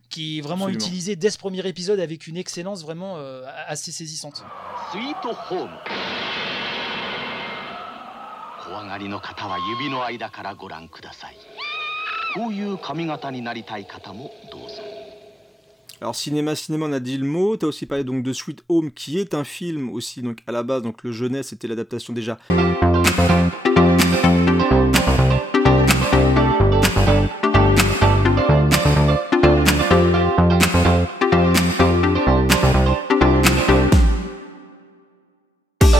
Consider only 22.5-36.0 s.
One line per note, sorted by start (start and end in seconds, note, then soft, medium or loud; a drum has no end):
22.50 22.73 F2 medium
22.50 23.10 C4 loud
22.50 23.11 F4 medium
22.50 23.11 G4 loud
22.58 22.80 F4 medium
22.58 22.80 G4 medium
22.58 22.81 C5 medium
22.82 23.11 F2 medium
22.82 muted clean electric guitar stroke soft
22.94 23.05 F4 soft
22.94 23.05 G4 medium
22.94 23.04 C5 medium
23.05 snare medium
23.05 clap loud
23.18 23.27 F2 medium
23.18 muted clean electric guitar stroke soft
23.29 23.48 F2 medium
23.29 23.43 F4 medium
23.29 23.41 G4 medium
23.29 23.40 C5 medium
23.42 muted clean electric guitar stroke soft
23.53 muted clean electric guitar stroke soft
23.65 23.73 C4 medium
23.65 23.73 F4 medium
23.65 23.73 G4 loud
23.65 muted clean electric guitar stroke soft
23.76 24.15 F2 loud
23.76 24.08 C4 loud
23.76 23.91 F4 medium
23.76 24.08 F4 medium
23.76 24.08 G4 loud
23.76 23.88 G4 medium
23.76 23.88 C5 medium
23.89 muted clean electric guitar stroke soft
23.99 muted clean electric guitar stroke soft
23.99 snare medium
23.99 clap loud
24.12 24.22 F4 medium
24.12 24.23 G4 medium
24.12 24.23 C5 medium
24.24 24.62 F2 medium
24.24 24.40 C4 medium
24.24 24.40 F4 medium
24.24 24.40 A4 loud
24.24 muted clean electric guitar stroke soft
24.36 muted clean electric guitar stroke soft
24.47 25.10 C4 medium
24.47 25.10 D4 medium
24.47 25.10 G4 loud
24.47 muted clean electric guitar stroke soft
24.60 24.69 D4 medium
24.60 24.70 G4 medium
24.60 24.71 C5 medium
24.71 25.00 C2 medium
24.71 24.82 D4 medium
24.71 24.82 G4 medium
24.71 24.82 C5 medium
24.83 muted clean electric guitar stroke medium
24.94 25.09 D4 medium
24.94 25.07 G4 medium
24.94 25.06 C5 medium
24.94 snare medium
24.94 clap loud
25.07 25.16 C2 medium
25.07 muted clean electric guitar stroke soft
25.18 25.37 C2 loud
25.18 muted clean electric guitar stroke soft
25.30 25.41 D4 medium
25.30 25.41 G4 medium
25.30 25.41 C5 medium
25.54 25.62 C4 medium
25.54 25.62 D4 medium
25.54 25.62 G4 loud
25.54 muted clean electric guitar stroke soft
25.65 26.04 C2 loud
25.65 25.97 C4 loud
25.65 25.80 D4 medium
25.65 25.97 D4 medium
25.65 25.97 G4 loud
25.65 25.78 G4 medium
25.65 25.77 C5 loud
25.78 muted clean electric guitar stroke soft
25.88 muted clean electric guitar stroke soft
25.88 snare medium
25.88 clap loud
26.01 26.11 D4 medium
26.01 26.12 G4 medium
26.01 26.12 C5 medium
26.12 26.51 C2 medium
26.12 26.29 C4 loud
26.12 26.24 D4 medium
26.12 26.29 D4 medium
26.12 26.29 G4 loud
26.12 26.24 G4 medium
26.12 26.24 C5 medium
26.25 muted clean electric guitar stroke soft
26.36 26.99 A3 medium
26.36 26.99 D4 medium
26.36 26.58 G4 medium
26.36 26.99 G4 medium
26.36 26.58 A4 medium
26.36 26.59 D5 medium
26.60 26.89 G1 medium
26.60 muted clean electric guitar stroke soft
26.72 26.83 G4 medium
26.72 26.83 A4 medium
26.72 26.82 D5 medium
26.83 snare medium
26.83 clap loud
26.96 27.05 G1 medium
26.96 muted clean electric guitar stroke soft
27.07 27.26 G1 loud
27.07 27.21 G4 medium
27.07 27.19 A4 medium
27.07 27.18 D5 medium
27.19 muted clean electric guitar stroke soft
27.31 muted clean electric guitar stroke soft
27.43 27.51 A3 medium
27.43 27.51 D4 medium
27.43 27.51 G4 loud
27.43 muted clean electric guitar stroke soft
27.54 27.93 G1 loud
27.54 27.86 A3 medium
27.54 27.86 D4 medium
27.54 27.69 G4 medium
27.54 27.86 G4 loud
27.54 27.66 A4 medium
27.54 27.66 D5 medium
27.67 muted clean electric guitar stroke soft
27.77 snare medium
27.77 clap loud
27.90 muted clean electric guitar stroke soft
28.01 28.40 G1 medium
28.01 28.18 A3 medium
28.01 28.18 D4 medium
28.01 28.16 G4 medium
28.01 28.18 G4 loud
28.01 28.14 A4 medium
28.01 28.13 D5 medium
28.14 muted clean electric guitar stroke soft
28.25 28.88 C4 medium
28.25 28.88 D4 medium
28.25 28.88 F4 loud
28.25 muted clean electric guitar stroke soft
28.37 28.47 F4 medium
28.37 28.48 C5 medium
28.37 28.49 D5 medium
28.49 28.78 D2 medium
28.49 28.60 F4 medium
28.49 28.60 C5 medium
28.49 28.60 D5 medium
28.61 muted clean electric guitar stroke medium
28.72 28.87 F4 medium
28.72 28.85 C5 medium
28.72 28.84 D5 medium
28.72 snare medium
28.72 clap loud
28.85 28.94 D2 medium
28.85 muted clean electric guitar stroke soft
28.96 29.15 D2 medium
28.96 muted clean electric guitar stroke soft
29.08 29.19 F4 medium
29.08 29.19 C5 medium
29.08 29.19 D5 medium
29.32 29.40 C4 medium
29.32 29.40 D4 medium
29.32 29.40 F4 loud
29.32 muted clean electric guitar stroke soft
29.43 29.82 D2 loud
29.43 29.75 C4 loud
29.43 29.75 D4 medium
29.43 29.58 F4 medium
29.43 29.75 F4 loud
29.43 29.55 C5 medium
29.43 29.55 D5 medium
29.56 muted clean electric guitar stroke soft
29.66 muted clean electric guitar stroke soft
29.66 snare medium
29.66 clap loud
29.79 29.89 F4 medium
29.79 29.90 C5 medium
29.79 29.91 D5 medium
29.90 30.29 F2 medium
29.90 30.66 C4 medium
29.90 30.02 F4 medium
29.90 30.67 F4 medium
29.90 30.67 G4 loud
29.90 30.02 G4 medium
29.90 30.02 C5 medium
30.03 muted clean electric guitar stroke soft
30.14 30.36 F4 medium
30.14 30.36 G4 medium
30.14 30.37 C5 medium
30.38 30.67 F2 medium
30.38 muted clean electric guitar stroke soft
30.50 30.61 F4 medium
30.50 30.61 G4 medium
30.50 30.60 C5 medium
30.61 snare medium
30.61 clap loud
30.74 30.83 F2 medium
30.74 muted clean electric guitar stroke soft
30.85 31.04 F2 medium
30.85 30.99 F4 medium
30.85 30.97 G4 medium
30.85 30.96 C5 loud
30.97 muted clean electric guitar stroke soft
31.09 muted clean electric guitar stroke soft
31.21 31.29 C4 medium
31.21 31.29 F4 medium
31.21 31.29 G4 loud
31.21 muted clean electric guitar stroke soft
31.32 31.71 F2 loud
31.32 31.64 C4 medium
31.32 31.45 F4 medium
31.32 31.64 F4 medium
31.32 31.64 G4 loud
31.32 31.44 G4 medium
31.32 31.43 C5 loud
31.45 31.55 F4 medium
31.45 31.55 G4 medium
31.45 31.55 C5 medium
31.55 snare medium
31.55 clap loud
31.68 muted clean electric guitar stroke soft
31.79 32.18 F2 medium
31.79 31.96 C4 medium
31.79 31.94 F4 medium
31.79 31.96 F4 medium
31.79 31.92 G4 medium
31.79 31.96 G4 loud
31.79 31.91 C5 medium
31.92 muted clean electric guitar stroke soft
32.03 32.66 C4 medium
32.03 32.66 D4 medium
32.03 32.66 G4 medium
32.03 muted clean electric guitar stroke soft
32.15 32.25 D4 medium
32.15 32.26 G4 medium
32.15 32.27 C5 medium
32.27 32.56 C2 medium
32.27 32.38 D4 medium
32.27 32.38 G4 medium
32.27 32.38 C5 medium
32.39 muted clean electric guitar stroke soft
32.50 32.65 D4 medium
32.50 32.62 G4 medium
32.50 32.62 C5 medium
32.50 snare medium
32.50 clap loud
32.63 32.72 C2 medium
32.63 muted clean electric guitar stroke soft
32.74 32.93 C2 loud
32.74 muted clean electric guitar stroke soft
32.86 32.97 D4 medium
32.86 32.97 G4 medium
32.86 32.97 C5 medium
33.10 33.18 C4 medium
33.10 33.18 D4 medium
33.10 33.18 G4 loud
33.10 muted clean electric guitar stroke medium
33.21 33.60 C2 loud
33.21 33.53 C4 loud
33.21 33.35 D4 medium
33.21 33.53 D4 medium
33.21 33.53 F4 loud
33.21 33.33 G4 medium
33.21 33.32 C5 medium
33.34 muted clean electric guitar stroke medium
33.44 muted clean electric guitar stroke soft
33.44 snare medium
33.44 clap loud
33.57 33.67 D4 medium
33.57 33.68 G4 medium
33.57 33.68 C5 medium
33.68 33.88 C2 medium
33.68 33.85 C4 medium
33.68 33.80 D4 medium
33.68 33.85 D4 medium
33.68 33.85 G4 loud
33.68 33.80 G4 medium
33.68 33.80 C5 medium
33.81 muted clean electric guitar stroke soft
33.92 kick loud
33.92 snare medium
35.81 36.00 A3 medium
35.81 36.00 D4 medium
35.81 36.00 G4 loud
35.81 muted clean electric guitar stroke soft
35.81 kick loud
35.81 crash loud
35.93 36.00 G4 medium
35.93 36.00 A4 medium
35.93 36.00 D5 medium